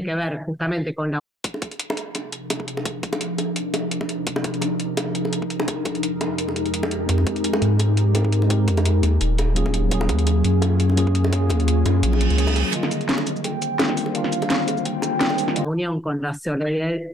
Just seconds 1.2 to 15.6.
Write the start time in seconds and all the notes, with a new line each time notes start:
1.44 C3 F3 D4 D#4 A#4, kick, closed hi-hat
1.54 high bongo
1.62 kick, closed hi-hat
1.71 closed hi-hat
1.79 closed hi-hat
1.90 high bongo
1.97 closed hi-hat
2.15 closed hi-hat, high bongo
2.32 closed hi-hat
2.50 closed hi-hat, high bongo
2.60 kick
2.68 closed hi-hat
2.77 high bongo
2.85 kick, closed hi-hat
3.03 kick, closed hi-hat
3.13 closed hi-hat, high bongo
3.21 closed hi-hat
3.38 closed hi-hat, high bongo
3.56 closed hi-hat
3.74 closed hi-hat, high bongo
3.91 closed hi-hat
4.01 kick, high bongo
4.09 closed hi-hat
4.27 kick, closed hi-hat
4.36 high bongo
4.44 kick, closed hi-hat
4.54 closed hi-hat
4.62 closed hi-hat, high bongo
4.80 closed hi-hat
4.97 closed hi-hat, high bongo
5.15 closed hi-hat
5.25 high bongo
5.33 closed hi-hat
5.42 kick
5.50 closed hi-hat
5.60 high bongo
5.68 F2 G#3 G4, kick, closed hi-hat
5.85 kick, closed hi-hat, high bongo
5.95 closed hi-hat
6.03 closed hi-hat
6.21 closed hi-hat, high bongo
6.38 closed hi-hat
6.48 high bongo
6.56 closed hi-hat
6.66 closed hi-hat
6.74 closed hi-hat
6.83 kick, high bongo
6.91 closed hi-hat
7.06 F2 G#3 C4 D#4, kick, closed hi-hat
7.11 G4 A#4
7.18 high bongo
7.27 kick, closed hi-hat
7.36 closed hi-hat
7.44 closed hi-hat
7.53 high bongo
7.62 G#2, closed hi-hat
7.79 closed hi-hat, high bongo
7.97 closed hi-hat
8.13 G#3 C4 D#4 G4 A#4, closed hi-hat, high bongo
8.24 kick
8.32 closed hi-hat
8.42 high bongo
8.47 G#3 C4 D#4, kick, closed hi-hat
8.52 G4 A#4
8.68 F2, kick, closed hi-hat
8.77 closed hi-hat, high bongo
8.85 closed hi-hat
9.03 D#2 F#3 C#4 F4 G#4, closed hi-hat, high bongo
9.21 D#1, closed hi-hat
9.38 closed hi-hat, high bongo
9.55 F#3 A#3 C#4 F4 G#4, closed hi-hat
9.66 kick, high bongo
9.74 closed hi-hat
9.89 F#3 A#3 C#4, kick, closed hi-hat
9.93 F4 G#4
10.01 high bongo
10.09 D#2, kick, closed hi-hat
10.19 closed hi-hat
10.27 closed hi-hat, high bongo
10.44 F#2, closed hi-hat
10.62 closed hi-hat, high bongo
10.80 closed hi-hat
10.89 high bongo
10.96 F#3 A#3 C#4 F4 G#4, closed hi-hat
11.07 kick
11.15 closed hi-hat
11.24 high bongo
11.30 F#3 A#3 C#4, kick, closed hi-hat
11.34 F4 G#4
11.50 D#2, kick, closed hi-hat, high bongo
11.60 closed hi-hat
11.68 closed hi-hat
11.86 F#2, closed hi-hat, high bongo
12.03 A#1, closed hi-hat, reverse cymbal
12.13 high bongo
12.21 closed hi-hat
12.30 C#2, closed hi-hat
12.37 F#3 A#3 C#4 F4 G#4, closed hi-hat
12.47 kick, closed hi-hat, high bongo
12.56 closed hi-hat
12.71 D#3 G3 A#3 C4 F4 C5 D#5, closed hi-hat, riser
12.75 D3 F4
12.83 snare, high bongo
12.91 closed hi-hat, cabasa
13.01 closed hi-hat
13.09 snare, closed hi-hat
13.18 high bongo
13.27 closed hi-hat, cabasa
13.36 cabasa
13.44 G5, closed hi-hat, high bongo
13.62 closed hi-hat, cabasa
13.78 D#3 G3 A#3 D4 F4, snare, closed hi-hat, high bongo
13.89 snare
13.97 open hi-hat, cabasa
14.06 high bongo
14.12 D#3 G3 A#3 F5, closed hi-hat
14.16 D4 F4
14.24 snare
14.32 closed hi-hat, cabasa
14.42 closed hi-hat, high bongo
14.50 snare, closed hi-hat
14.68 closed hi-hat, high bongo, cabasa
14.77 cabasa
14.85 G5, closed hi-hat
15.02 closed hi-hat, high bongo, cabasa
15.19 D#3 G3 A#3 D4 F4, snare, closed hi-hat
15.30 high bongo
15.38 open hi-hat, cabasa
15.48 snare
15.53 D#3 G3 A#3 D#5, closed hi-hat
15.58 D3 F4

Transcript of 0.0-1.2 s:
que ver justamente con la